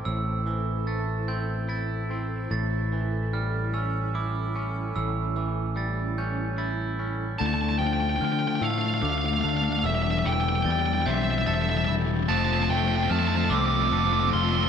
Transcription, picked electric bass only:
X:1
M:6/8
L:1/8
Q:3/8=49
K:Am
V:1 name="Picked electric bass" clef=bass
A,,,6 | A,,,6 | A,,,6 | D,, D,, D, A,, D,, D,, |
E,,, E,,, E,, B,,, E,,, E,,, | F,,, F,,, F,, C,, F,,, F,,, |]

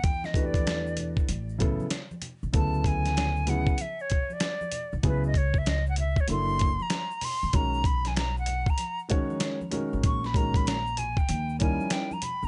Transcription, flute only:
X:1
M:4/4
L:1/16
Q:"Swing 16ths" 1/4=96
K:B
V:1 name="Flute"
(3=g2 d2 =d2- d3 z8 z | =a2 g4 f2 e c2 =d4 z | B d c e d f e c ^b3 a3 b2 | a2 b g a f2 a2 z6 z |
c' b a b a2 g =g3 ^g2 =g a b z |]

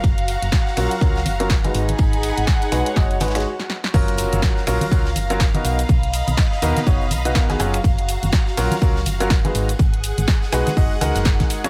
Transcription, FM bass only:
X:1
M:4/4
L:1/16
Q:"Swing 16ths" 1/4=123
K:F#
V:1 name="FM bass" clef=bass
F,,,3 F,,, z2 A,,, z C,,2 F,,,4 G,,, z | G,,,3 G,,, z2 B,,, z F,,,2 G,,,2 z4 | F,,,3 F,,, z2 A,,, z C,,2 F,,,4 B,,, z | B,,,3 B,,, z2 D,, z F,,,2 B,,,4 F,,, z |
F,,,3 F,,, z2 A,,, z C,,2 F,,,4 G,,, z | G,,,3 G,,, z2 B,,, z F,,, z C,, F,,,2 B,,, z2 |]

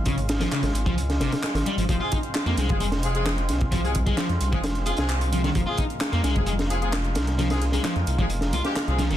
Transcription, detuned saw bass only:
X:1
M:4/4
L:1/16
Q:1/4=131
K:Fm
V:1 name="Detuned saw bass" clef=bass
A,,,4 z A,,, A,,, D,,3 A,,, z2 A,,, z A,,, | F,,, z4 F,, C,, F,,,6- F,,, C,,2- | C,,4 z F,, C,, F,,,4 C,,4- C,, | F,,, z4 F,, C,, F,,,6- F,,, C,,2- |
C,,4 z F,, C,, F,,,3 C,, z2 C,,2 E,,, |]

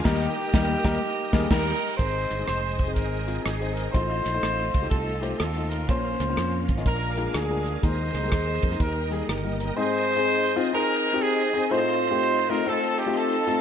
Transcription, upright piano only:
X:1
M:4/4
L:1/16
Q:"Swing" 1/4=124
K:Ab
V:1 name="Upright piano"
[E,G,B,EB]2 z2 [G,B,E]2 [G,B,EB]2 z2 [G,B,EB]2 [G,B,EB]2 z2 | [A,CEc]2 z [A,CEc]3 z [A,CEc]2 z [A,CEF]2 z [A,CEc]2 z | [=A,EFc]2 z [A,EFc]3 z [A,EFG]2 z [A,EFc]2 z [A,EF=A]2 z | [B,DFd]2 z [B,DFc]3 z [B,DFe] z2 [A,=DFB]2 z [A,DFB]2 z |
[A,B,EB]2 z [G,A,B,EB]3 z [A,B,EB] z2 [G,B,EB]2 z [G,B,EB]2 z | [CEA]2 z [CEA]2 z [CEF] z [CEA]2 z [CEG]2 z [CEA] z | [=A,CEFc]2 z [A,CEFG]2 z [A,CEFe] z [A,CEFc]2 z [A,CEFG]2 z [A,CEF=A] z |]
V:2 name="Upright piano" clef=bass
z16 | A,,6 z8 z2 | =A,,6 z8 z2 | B,,6 z2 B,,6 z2 |
E,6 z2 E,6 z2 | A,,6 z8 z2 | =A,,6 z8 z2 |]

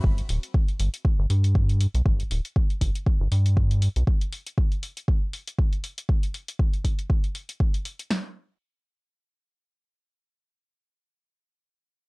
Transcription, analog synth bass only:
X:1
M:4/4
L:1/16
Q:"Swing 16ths" 1/4=119
K:Clyd
V:1 name="Analog synth bass" clef=bass
G,,, z D,,, z3 G,,, z2 G,,, G,,4 z B,,, | G,,, z D,,, z3 G,,, z2 G,,, G,,4 z B,,, | z16 | z16 |
z16 | z16 |]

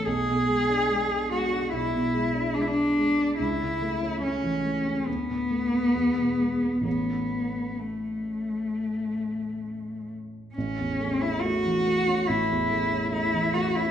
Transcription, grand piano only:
X:1
M:4/4
L:1/16
Q:1/4=70
K:A
V:1 name="Grand piano" clef=bass
B,,, B,, G, D G, D G, D B,,, B,, G, D G, D G, D | C,, C, A, C A, E, A, C D,, A,, A, B, E,, B,, G, B, | [A,,,E,A,C]16 | A,,, E,, A, C A, E, A, C A,,, E,, A, C A, E, A, C |]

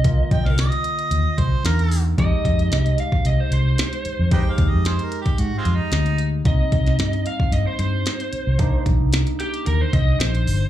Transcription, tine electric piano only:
X:1
M:4/4
L:1/8
Q:1/4=112
K:Cm
V:1 name="Tine electric piano"
[D,B,F]6 [B,DE]2 | [A,EG]8 | [A,EG]8 | [B,CE]8 |
[B,DE]8 |]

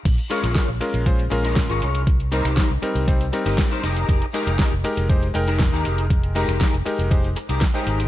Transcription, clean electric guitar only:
X:1
M:4/4
L:1/16
Q:1/4=119
K:Fm
V:1 name="Clean electric guitar"
z2 [FABd]3 z6 [FABe] z [FABd]3 | z2 [EGBc]3 z6 [EGBe] z [EGBc] [EGAB]2- | [EGAB] z [EGAB]3 z6 [EGAB] z [EGAB]3 | z2 [EGAB]3 z6 [EGAB] z [EGAB]3 |]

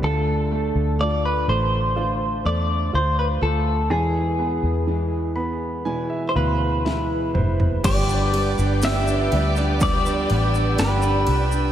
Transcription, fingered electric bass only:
X:1
M:4/4
L:1/16
Q:1/4=62
K:Gmix
V:1 name="Fingered electric bass" clef=bass
D,,3 D,,3 A,,,4 E,,2 D,,2 D,,2 | E,,3 E,,6 z D,,4 F,,,2 | G,,,3 G,,,3 D,,4 A,,,2 G,,,2 C,,2 |]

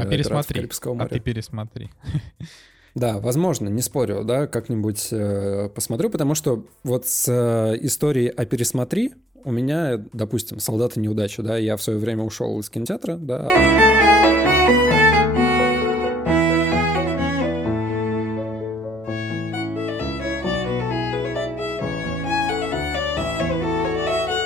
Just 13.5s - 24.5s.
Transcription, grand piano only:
X:1
M:3/4
L:1/8
Q:1/4=132
K:A
V:1 name="Grand piano"
C,, A, E c D,, [B,B] | ^D,, A, B, B A B | E,, [EB] E,, [Ec] E,, [Ed] | A,, A, E c A c |
A,, E, E A C,, [Ec] | B,,, B,, E G e G | A,,, E,, E A D,, [Dc] | A,,, E,, E A e A |]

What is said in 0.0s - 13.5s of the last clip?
А пересмотри, а ты пересмотри. Да, возможно, не спорю, да, как-нибудь э, посмотрю, потому что вот с э, историей о пересмотри у меня, допустим, «Солдаты неудачи», да, я в свое время ушел из кинотеатра, да,